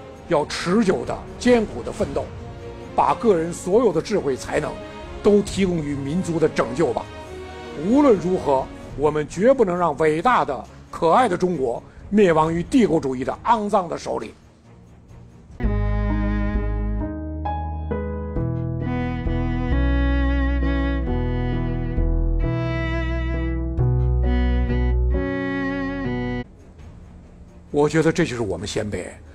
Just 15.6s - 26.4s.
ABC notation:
X:1
M:6/8
L:1/8
Q:3/8=44
K:E
V:1 name="Cello"
G,3 z3 | z B, B, C2 C | B,2 z E2 z | z B, B, C2 B, |]
V:2 name="Upright piano"
z4 g B | z6 | z6 | z6 |]
V:3 name="Upright piano" clef=bass
G, D G, D2 G, | E, E, E, E,2 E, | B,, E, E, E,2 E, | B,, F, B,, F,2 B,, |]
V:4 name="Upright bass" clef=bass
G,,,2 G,,, D,,3 | E,,,2 E,,, B,,,3 | E,,,2 E,,, B,,,3 | B,,,2 B,,, F,,,3 |]